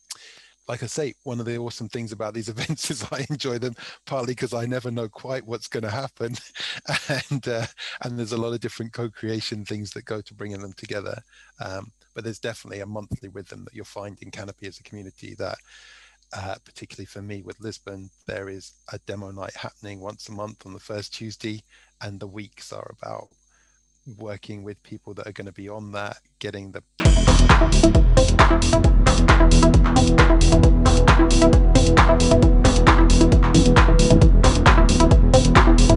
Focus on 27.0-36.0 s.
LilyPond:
<<
  \new Staff \with { instrumentName = "Synth arpeggio sound" } { \time 4/4 \key c \lydian \tempo 4 = 134 e16 r16 c'16 r16 e16 e'16 r16 e'16 e16 r16 c'16 r16 e16 e'16 r16 e'16 | e16 r16 c'16 r16 e16 e'16 r16 e'16 e16 r16 c'16 r16 e16 e'16 r16 e'16 | e16 r16 c'16 r16 e16 e'16 r16 e'16 e16 r16 c'16 r16 e16 e'16 r16 e'16 | e16 r16 c'16 r16 e16 e'16 r16 e'16 e16 r16 e16 r16 e16 e16 r16 e16 |
e16 r16 c'16 r16 fis16 e'16 r16 e'16 e16 r16 c'16 r16 fis16 e'16 r16 e'16 | }
  \new Staff \with { instrumentName = "Synth drone" } { \clef bass \time 4/4 \key c \lydian <e b>1~ | <e b>1~ | <e b>1~ | <e b>1~ |
<e b>1 | }
  \new Staff \with { instrumentName = "Detuned saw bass" } { \clef bass \time 4/4 \key c \lydian r16 e,,16 e,,16 e,,16 r16 d,,16 d,,16 d,,16 r16 e,,16 e,,16 e,,16 r16 e,,16 e,,16 e,,16 | r16 d,,16 e,,16 e,,16 r16 e,,16 e,,16 e,,16 r16 e,,16 e,,16 e,,16 r16 e,,16 e,,16 e,,16 | r16 e,,16 e,,16 e,,16 r16 d,,16 d,,16 d,,16 r16 e,,16 e,,16 e,,16 r16 e,,16 e,,16 e,,16 | r16 d,,16 e,,16 e,,16 r16 e,,16 e,,16 e,,16 r16 e,,16 fis,,16 e,,16 r16 d,,16 d,,16 d,,16 |
r16 e,,16 e,,16 e,,16 r16 d,,16 d,,16 d,,16 r16 e,,16 e,,16 e,,16 r16 e,,16 e,,16 e,,16 | }
  \new DrumStaff \with { instrumentName = "Drums" } \drummode { \time 4/4 <cymc hh bd>8 <hc hho bd>16 hh16 <hc hh bd>8 hho16 hh16 <hh bd>8 <hho toml>16 hh16 <hc hh bd>8 hho16 <hh toml>16 | <hh bd>8 <hc hho bd>16 hh16 <hc hh bd>8 hho16 hh16 <hh bd>16 hc16 <hho toml>16 hh16 <hc hh bd>8 hho16 <hh toml>16 | <hh bd>8 <hc hho bd>16 hh16 <hc hh bd>8 hho16 hh16 <hh bd>8 <hho toml>16 hh16 <hc hh bd>8 hho16 <hh toml>16 | <hh bd>8 <hc hho bd>16 hh16 <hc hh bd>8 hho16 hh16 <hh bd>16 hc16 <hho toml>16 hh16 <hc hh bd>8 hho16 <hh toml>16 |
<hh bd>8 <hc hho bd>16 hh16 <hc hh bd>8 hho16 hh16 <hh bd>8 <hho toml>16 hh16 <hc hh bd>8 hho16 <hh toml>16 | }
>>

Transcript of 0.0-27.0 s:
like I say, one of the awesome things about these events is I enjoy them partly because I never know quite what's going to happen, and uh, and there's a lot of different co-creation things that go to bringing them together. Um, but there's definitely a monthly rhythm that you'll find in Canopy as a community that uh, particularly for me with Lisbon, there is a demo night happening once a month on the first Tuesday, and the weeks are about working with people that are going to be on that, getting the,